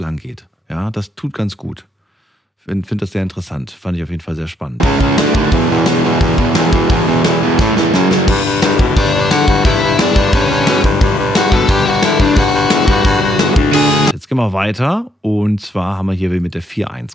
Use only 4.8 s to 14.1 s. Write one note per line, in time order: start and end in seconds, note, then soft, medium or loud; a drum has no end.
4.83 4.99 C#2 loud
4.83 5.00 C#3 medium
4.83 4.99 G#3 loud
4.83 4.99 C#4 medium
4.83 kick loud
4.83 open hi-hat medium
5.00 5.16 C#2 medium
5.00 5.17 C#3 medium
5.00 5.17 G#3 medium
5.00 5.17 C#4 medium
5.00 kick medium
5.18 5.34 D2 medium
5.18 5.35 D3 loud
5.18 5.35 A3 loud
5.18 5.34 D4 loud
5.18 snare loud
5.18 open hi-hat medium
5.35 5.50 D#2 medium
5.35 5.52 D3 medium
5.35 5.52 A3 medium
5.35 5.51 D4 medium
5.35 kick loud
5.52 5.67 E2 medium
5.52 5.70 E2 loud
5.52 5.69 B2 loud
5.52 5.70 E3 loud
5.52 kick loud
5.52 open hi-hat medium
5.70 5.85 E2 medium
5.70 5.86 E2 medium
5.70 5.87 B2 medium
5.70 5.87 E3 loud
5.86 6.04 E2 medium
5.86 6.02 E2 medium
5.86 6.04 B2 medium
5.86 6.03 E3 loud
5.86 snare loud
5.86 open hi-hat medium
6.04 6.20 E2 medium
6.04 6.21 E2 medium
6.04 6.21 B2 medium
6.04 6.22 E3 medium
6.21 6.36 E2 loud
6.21 6.39 E2 medium
6.21 6.38 B2 loud
6.21 6.38 E3 loud
6.21 kick loud
6.21 open hi-hat medium
6.38 6.54 E2 medium
6.38 6.55 E2 medium
6.38 6.56 B2 medium
6.38 6.57 E3 medium
6.38 kick medium
6.55 6.71 E2 loud
6.55 6.73 E2 medium
6.55 6.73 B2 loud
6.55 6.72 E3 loud
6.55 snare loud
6.55 open hi-hat medium
6.73 6.88 E2 loud
6.73 6.90 E2 medium
6.73 6.90 B2 medium
6.73 6.90 E3 medium
6.73 kick medium
6.89 7.05 E2 loud
6.89 7.08 E2 medium
6.89 7.08 B2 loud
6.89 7.07 E3 loud
6.89 kick loud
6.89 open hi-hat medium
7.08 7.23 E2 loud
7.08 7.24 E2 medium
7.08 7.25 B2 medium
7.08 7.25 E3 medium
7.24 7.40 E2 medium
7.24 7.42 E2 medium
7.24 7.42 B2 loud
7.24 7.41 E3 loud
7.24 snare loud
7.24 open hi-hat medium
7.42 7.57 E2 medium
7.42 7.59 E2 medium
7.42 7.59 B2 medium
7.42 7.58 E3 medium
7.59 7.74 A2 loud
7.59 7.77 A2 medium
7.59 7.76 E3 loud
7.59 7.75 A3 loud
7.59 kick loud
7.59 snare medium
7.76 7.91 E2 medium
7.76 7.93 A2 medium
7.76 7.93 E3 medium
7.76 7.92 A3 medium
7.76 snare medium
7.93 8.08 F#2 loud
7.93 8.11 F#2 medium
7.93 8.10 C#3 loud
7.93 8.10 F#3 loud
7.93 snare medium
8.11 8.27 F#2 medium
8.11 8.27 C#3 medium
8.11 8.27 F#3 medium
8.11 snare medium
8.27 8.81 G2 medium
8.27 8.43 G2 loud
8.27 8.78 D3 loud
8.27 8.77 G3 loud
8.27 kick loud
8.27 crash loud
8.45 8.59 G2 medium
8.62 8.77 G2 loud
8.62 snare loud
8.62 open hi-hat medium
8.78 9.63 G2 medium
8.78 8.94 B2 medium
8.78 9.64 D3 medium
8.78 9.66 G3 medium
8.78 kick loud
8.97 9.11 G2 loud
8.97 9.29 D4 medium
8.97 9.32 D5 medium
8.97 kick loud
8.97 open hi-hat medium
9.14 9.28 G2 medium
9.31 9.45 D3 loud
9.31 9.63 F#4 medium
9.31 9.62 F#5 loud
9.31 snare loud
9.31 open hi-hat medium
9.48 9.62 G2 loud
9.48 kick loud
9.63 10.18 G2 loud
9.63 9.79 G2 loud
9.63 10.15 D3 loud
9.63 10.15 G3 loud
9.63 9.97 E4 medium
9.63 9.96 E5 loud
9.63 kick loud
9.63 open hi-hat medium
9.83 9.97 G2 medium
9.99 10.14 E2 medium
9.99 10.32 D4 medium
9.99 10.35 D5 medium
9.99 snare loud
9.99 open hi-hat medium
10.15 10.31 G2 medium
10.15 11.00 G2 medium
10.15 11.01 D3 medium
10.15 11.03 G3 medium
10.15 kick loud
10.33 10.48 G2 loud
10.33 10.82 C#4 medium
10.33 10.82 C#5 medium
10.33 kick loud
10.33 open hi-hat medium
10.51 10.65 G2 loud
10.67 10.82 B2 loud
10.67 snare loud
10.67 open hi-hat medium
10.84 10.99 G2 loud
10.84 kick medium
11.00 11.54 G2 loud
11.00 11.16 G2 loud
11.00 11.52 D3 loud
11.00 11.51 G3 loud
11.00 kick loud
11.00 open hi-hat medium
11.19 11.33 G2 loud
11.35 11.50 G2 loud
11.35 11.52 F#4 medium
11.35 11.53 F#5 medium
11.35 snare loud
11.35 open hi-hat medium
11.51 12.34 G2 medium
11.51 11.67 B2 medium
11.51 12.36 D3 medium
11.51 12.36 G3 medium
11.51 11.68 A4 medium
11.51 11.70 A5 medium
11.51 kick loud
11.69 11.84 G2 loud
11.69 11.85 G4 medium
11.69 11.87 G5 loud
11.69 kick loud
11.69 open hi-hat medium
11.87 12.01 G2 medium
11.87 12.02 F#4 medium
11.87 12.05 F#5 medium
12.03 12.18 D3 loud
12.03 12.20 E4 soft
12.03 12.22 E5 loud
12.03 snare loud
12.03 open hi-hat medium
12.20 12.35 G2 loud
12.20 12.37 D4 medium
12.20 12.39 D5 medium
12.20 kick medium
12.35 12.86 G2 medium
12.35 12.52 G2 loud
12.35 12.87 D3 loud
12.35 12.86 G3 loud
12.35 13.53 F#4 medium
12.35 13.53 F#5 loud
12.35 kick loud
12.35 open hi-hat medium
12.54 12.69 G2 loud
12.70 12.86 E2 medium
12.70 snare loud
12.70 open hi-hat medium
12.87 13.03 G2 loud
12.87 13.57 G2 medium
12.87 13.54 D3 medium
12.87 13.55 G3 medium
12.87 kick loud
13.05 13.20 G2 loud
13.05 kick loud
13.05 open hi-hat medium
13.22 13.37 G2 medium
13.39 13.54 E2 loud
13.39 snare loud
13.39 open hi-hat medium
13.56 13.71 D2 loud
13.56 14.06 D3 medium
13.56 14.08 A3 medium
13.56 14.09 D4 loud
13.56 kick loud
13.71 13.88 D2 loud
13.71 14.11 D3 loud
13.71 14.11 A3 medium
13.71 14.11 G#4 medium
13.71 crash loud
13.75 14.11 D4 loud
13.75 14.11 G#5 loud
13.91 14.05 D2 medium
14.06 14.11 D3 medium
14.06 snare loud
14.06 open hi-hat medium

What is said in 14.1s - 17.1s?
Jetzt gehen wir weiter. Und zwar haben wir hier mit der 4.1.